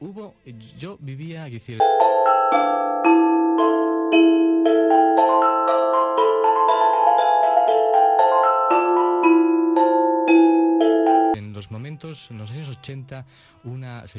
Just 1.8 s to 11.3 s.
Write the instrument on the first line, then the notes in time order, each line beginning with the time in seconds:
music box
Already playing: B4 G5
2.00 C5 E5 A5
2.26 G5 E6
2.52 D4 B4 F5 D6
3.04 E4 A5 D6
3.58 A4 E5 C6
4.12 E4 G#4 E5
4.65 A4 E5
4.90 G5
5.17 C5 E5 A5
5.29 C6
5.42 E6
5.68 C5 E5 D6
5.93 C6
6.18 A4 B5
6.44 A5
6.56 C6
6.68 B4 E5 B5
6.81 A5
6.93 G#5
7.07 F5
7.18 B4 E5 G#5
7.43 E5
7.56 F5
7.68 A4 E5
7.94 G5
8.19 C5 E5 A5
8.32 C6
8.43 E6
8.70 F4 D5 A5 D6
8.97 B5
9.23 E4 B5
9.76 C5 A5
10.28 E4 B4 G#5
10.80 A4 E5
11.07 G5